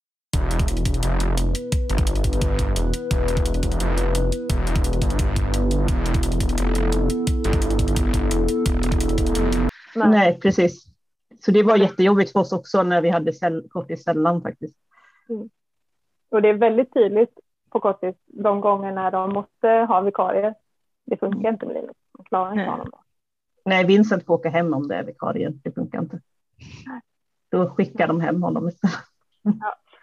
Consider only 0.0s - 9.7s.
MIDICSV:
0, 0, Header, 1, 4, 480
1, 0, Start_track
1, 0, Tempo, 346821
1, 464, Time_signature, 4, 2, 24, 8
1, 13415, End_track
2, 0, Start_track
2, 0, Title_t, "Analog synth pad"
2, 0, Program_c, 0, 89
2, 461, Note_on_c, 0, 59, 83
2, 462, Note_on_c, 0, 71, 89
2, 463, Note_on_c, 0, 64, 73
2, 8111, Note_off_c, 0, 71, 0
2, 8143, Note_on_c, 0, 69, 86
2, 13415, Note_off_c, 0, 59, 0
2, 13415, Note_off_c, 0, 64, 0
2, 13415, Note_off_c, 0, 69, 0
2, 13415, End_track
3, 0, Start_track
3, 0, Title_t, "Detuned saw bass"
3, 0, Program_c, 1, 39
3, 463, Note_on_c, 1, 28, 94
3, 1164, Note_off_c, 1, 28, 0
3, 1183, Note_on_c, 1, 28, 91
3, 1404, Note_off_c, 1, 28, 0
3, 1424, Note_on_c, 1, 29, 94
3, 2124, Note_off_c, 1, 29, 0
3, 2623, Note_on_c, 1, 31, 91
3, 3804, Note_off_c, 1, 31, 0
3, 3822, Note_on_c, 1, 28, 92
3, 4043, Note_off_c, 1, 28, 0
3, 4303, Note_on_c, 1, 28, 93
3, 5004, Note_off_c, 1, 28, 0
3, 5023, Note_on_c, 1, 28, 95
3, 5244, Note_off_c, 1, 28, 0
3, 5263, Note_on_c, 1, 29, 101
3, 5964, Note_off_c, 1, 29, 0
3, 6222, Note_on_c, 1, 28, 93
3, 6923, Note_off_c, 1, 28, 0
3, 6942, Note_on_c, 1, 31, 96
3, 8124, Note_off_c, 1, 31, 0
3, 8144, Note_on_c, 1, 28, 91
3, 8844, Note_off_c, 1, 28, 0
3, 8863, Note_on_c, 1, 28, 90
3, 9084, Note_off_c, 1, 28, 0
3, 9103, Note_on_c, 1, 29, 101
3, 9804, Note_off_c, 1, 29, 0
3, 10303, Note_on_c, 1, 31, 97
3, 11484, Note_off_c, 1, 31, 0
3, 11503, Note_on_c, 1, 28, 97
3, 11724, Note_off_c, 1, 28, 0
3, 11983, Note_on_c, 1, 28, 95
3, 12684, Note_off_c, 1, 28, 0
3, 12703, Note_on_c, 1, 28, 95
3, 12924, Note_off_c, 1, 28, 0
3, 12943, Note_on_c, 1, 29, 98
3, 13415, Note_off_c, 1, 29, 0
3, 13415, End_track
4, 0, Start_track
4, 0, Title_t, "Drums"
4, 462, Note_on_c, 9, 42, 97
4, 463, Note_on_c, 9, 36, 112
4, 601, Note_off_c, 9, 36, 0
4, 601, Note_off_c, 9, 42, 0
4, 703, Note_on_c, 9, 42, 61
4, 823, Note_off_c, 9, 42, 0
4, 823, Note_on_c, 9, 36, 100
4, 823, Note_on_c, 9, 42, 37
4, 943, Note_off_c, 9, 42, 0
4, 943, Note_on_c, 9, 42, 94
4, 961, Note_off_c, 9, 36, 0
4, 1062, Note_off_c, 9, 42, 0
4, 1062, Note_on_c, 9, 42, 36
4, 1182, Note_off_c, 9, 42, 0
4, 1182, Note_on_c, 9, 42, 70
4, 1183, Note_on_c, 9, 36, 58
4, 1303, Note_off_c, 9, 42, 0
4, 1303, Note_on_c, 9, 42, 36
4, 1321, Note_off_c, 9, 36, 0
4, 1422, Note_off_c, 9, 42, 0
4, 1422, Note_on_c, 9, 42, 91
4, 1560, Note_off_c, 9, 42, 0
4, 1663, Note_on_c, 9, 42, 67
4, 1802, Note_off_c, 9, 42, 0
4, 1903, Note_on_c, 9, 42, 97
4, 2041, Note_off_c, 9, 42, 0
4, 2143, Note_on_c, 9, 42, 66
4, 2282, Note_off_c, 9, 42, 0
4, 2383, Note_on_c, 9, 36, 120
4, 2383, Note_on_c, 9, 42, 90
4, 2521, Note_off_c, 9, 42, 0
4, 2522, Note_off_c, 9, 36, 0
4, 2623, Note_on_c, 9, 42, 59
4, 2743, Note_off_c, 9, 42, 0
4, 2743, Note_on_c, 9, 36, 104
4, 2743, Note_on_c, 9, 42, 35
4, 2862, Note_off_c, 9, 42, 0
4, 2862, Note_on_c, 9, 42, 92
4, 2882, Note_off_c, 9, 36, 0
4, 2982, Note_off_c, 9, 42, 0
4, 2982, Note_on_c, 9, 42, 34
4, 3102, Note_off_c, 9, 42, 0
4, 3102, Note_on_c, 9, 42, 68
4, 3103, Note_on_c, 9, 36, 63
4, 3223, Note_off_c, 9, 42, 0
4, 3223, Note_on_c, 9, 42, 37
4, 3241, Note_off_c, 9, 36, 0
4, 3342, Note_off_c, 9, 42, 0
4, 3342, Note_on_c, 9, 42, 88
4, 3343, Note_on_c, 9, 36, 110
4, 3480, Note_off_c, 9, 42, 0
4, 3481, Note_off_c, 9, 36, 0
4, 3583, Note_on_c, 9, 36, 62
4, 3583, Note_on_c, 9, 42, 67
4, 3721, Note_off_c, 9, 36, 0
4, 3721, Note_off_c, 9, 42, 0
4, 3822, Note_on_c, 9, 42, 91
4, 3960, Note_off_c, 9, 42, 0
4, 4063, Note_on_c, 9, 42, 66
4, 4201, Note_off_c, 9, 42, 0
4, 4302, Note_on_c, 9, 36, 119
4, 4303, Note_on_c, 9, 42, 84
4, 4441, Note_off_c, 9, 36, 0
4, 4441, Note_off_c, 9, 42, 0
4, 4543, Note_on_c, 9, 42, 57
4, 4662, Note_on_c, 9, 36, 110
4, 4663, Note_off_c, 9, 42, 0
4, 4663, Note_on_c, 9, 42, 36
4, 4782, Note_off_c, 9, 42, 0
4, 4782, Note_on_c, 9, 42, 89
4, 4801, Note_off_c, 9, 36, 0
4, 4902, Note_off_c, 9, 42, 0
4, 4902, Note_on_c, 9, 42, 33
4, 5022, Note_off_c, 9, 42, 0
4, 5022, Note_on_c, 9, 36, 64
4, 5022, Note_on_c, 9, 42, 67
4, 5142, Note_off_c, 9, 42, 0
4, 5142, Note_on_c, 9, 42, 34
4, 5160, Note_off_c, 9, 36, 0
4, 5262, Note_off_c, 9, 42, 0
4, 5262, Note_on_c, 9, 42, 90
4, 5400, Note_off_c, 9, 42, 0
4, 5502, Note_on_c, 9, 42, 60
4, 5640, Note_off_c, 9, 42, 0
4, 5742, Note_on_c, 9, 42, 86
4, 5880, Note_off_c, 9, 42, 0
4, 5982, Note_on_c, 9, 42, 63
4, 6121, Note_off_c, 9, 42, 0
4, 6222, Note_on_c, 9, 36, 118
4, 6222, Note_on_c, 9, 42, 85
4, 6360, Note_off_c, 9, 36, 0
4, 6360, Note_off_c, 9, 42, 0
4, 6462, Note_on_c, 9, 42, 56
4, 6582, Note_on_c, 9, 36, 109
4, 6583, Note_off_c, 9, 42, 0
4, 6583, Note_on_c, 9, 42, 33
4, 6702, Note_off_c, 9, 42, 0
4, 6702, Note_on_c, 9, 42, 84
4, 6720, Note_off_c, 9, 36, 0
4, 6823, Note_off_c, 9, 42, 0
4, 6823, Note_on_c, 9, 42, 32
4, 6942, Note_on_c, 9, 36, 63
4, 6943, Note_off_c, 9, 42, 0
4, 6943, Note_on_c, 9, 42, 64
4, 7063, Note_off_c, 9, 42, 0
4, 7063, Note_on_c, 9, 42, 34
4, 7081, Note_off_c, 9, 36, 0
4, 7183, Note_off_c, 9, 42, 0
4, 7183, Note_on_c, 9, 36, 108
4, 7183, Note_on_c, 9, 42, 88
4, 7321, Note_off_c, 9, 36, 0
4, 7322, Note_off_c, 9, 42, 0
4, 7423, Note_on_c, 9, 36, 60
4, 7423, Note_on_c, 9, 42, 61
4, 7561, Note_off_c, 9, 36, 0
4, 7562, Note_off_c, 9, 42, 0
4, 7663, Note_on_c, 9, 42, 82
4, 7802, Note_off_c, 9, 42, 0
4, 7903, Note_on_c, 9, 42, 59
4, 8041, Note_off_c, 9, 42, 0
4, 8143, Note_on_c, 9, 36, 113
4, 8143, Note_on_c, 9, 42, 89
4, 8281, Note_off_c, 9, 42, 0
4, 8282, Note_off_c, 9, 36, 0
4, 8383, Note_on_c, 9, 42, 57
4, 8503, Note_off_c, 9, 42, 0
4, 8503, Note_on_c, 9, 36, 102
4, 8503, Note_on_c, 9, 42, 33
4, 8623, Note_off_c, 9, 42, 0
4, 8623, Note_on_c, 9, 42, 86
4, 8641, Note_off_c, 9, 36, 0
4, 8743, Note_off_c, 9, 42, 0
4, 8743, Note_on_c, 9, 42, 35
4, 8863, Note_on_c, 9, 36, 60
4, 8864, Note_off_c, 9, 42, 0
4, 8864, Note_on_c, 9, 42, 66
4, 8984, Note_off_c, 9, 42, 0
4, 8984, Note_on_c, 9, 42, 35
4, 9002, Note_off_c, 9, 36, 0
4, 9103, Note_off_c, 9, 42, 0
4, 9103, Note_on_c, 9, 42, 88
4, 9242, Note_off_c, 9, 42, 0
4, 9344, Note_on_c, 9, 42, 61
4, 9482, Note_off_c, 9, 42, 0
4, 9583, Note_on_c, 9, 42, 84
4, 9721, Note_off_c, 9, 42, 0
4, 9822, Note_on_c, 9, 42, 63
4, 9961, Note_off_c, 9, 42, 0
4, 10063, Note_on_c, 9, 36, 115
4, 10063, Note_on_c, 9, 42, 91
4, 10201, Note_off_c, 9, 36, 0
4, 10201, Note_off_c, 9, 42, 0
4, 10302, Note_on_c, 9, 42, 60
4, 10423, Note_off_c, 9, 42, 0
4, 10423, Note_on_c, 9, 36, 105
4, 10423, Note_on_c, 9, 42, 34
4, 10542, Note_off_c, 9, 42, 0
4, 10542, Note_on_c, 9, 42, 90
4, 10561, Note_off_c, 9, 36, 0
4, 10662, Note_off_c, 9, 42, 0
4, 10662, Note_on_c, 9, 42, 35
4, 10782, Note_off_c, 9, 42, 0
4, 10782, Note_on_c, 9, 42, 64
4, 10783, Note_on_c, 9, 36, 57
4, 10903, Note_off_c, 9, 42, 0
4, 10903, Note_on_c, 9, 42, 37
4, 10921, Note_off_c, 9, 36, 0
4, 11022, Note_off_c, 9, 42, 0
4, 11022, Note_on_c, 9, 42, 92
4, 11023, Note_on_c, 9, 36, 102
4, 11161, Note_off_c, 9, 36, 0
4, 11161, Note_off_c, 9, 42, 0
4, 11262, Note_on_c, 9, 42, 63
4, 11263, Note_on_c, 9, 36, 56
4, 11401, Note_off_c, 9, 36, 0
4, 11401, Note_off_c, 9, 42, 0
4, 11501, Note_on_c, 9, 42, 90
4, 11640, Note_off_c, 9, 42, 0
4, 11743, Note_on_c, 9, 42, 60
4, 11881, Note_off_c, 9, 42, 0
4, 11981, Note_on_c, 9, 42, 98
4, 11983, Note_on_c, 9, 36, 111
4, 12120, Note_off_c, 9, 42, 0
4, 12121, Note_off_c, 9, 36, 0
4, 12222, Note_on_c, 9, 42, 61
4, 12342, Note_off_c, 9, 42, 0
4, 12342, Note_on_c, 9, 42, 35
4, 12343, Note_on_c, 9, 36, 95
4, 12463, Note_off_c, 9, 42, 0
4, 12463, Note_on_c, 9, 42, 93
4, 12481, Note_off_c, 9, 36, 0
4, 12583, Note_off_c, 9, 42, 0
4, 12583, Note_on_c, 9, 42, 36
4, 12703, Note_off_c, 9, 42, 0
4, 12703, Note_on_c, 9, 36, 59
4, 12703, Note_on_c, 9, 42, 67
4, 12823, Note_off_c, 9, 42, 0
4, 12823, Note_on_c, 9, 42, 36
4, 12841, Note_off_c, 9, 36, 0
4, 12942, Note_off_c, 9, 42, 0
4, 12942, Note_on_c, 9, 42, 93
4, 13081, Note_off_c, 9, 42, 0
4, 13182, Note_on_c, 9, 42, 68
4, 13321, Note_off_c, 9, 42, 0
4, 13415, End_track
0, 0, End_of_file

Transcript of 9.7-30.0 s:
Nej. Nej. precis. Så det var jättejobbigt för oss också när vi hade kortis sällan faktiskt. Mm. Och det är väldigt tydligt på kortis de gångerna de måste ha vikarier det funkar mm. inte med Linus. Man klarar inte honom. Nej, Vincent får åka hem om det är vikarien. Det funkar inte. Då skickar de hem honom istället. Ja.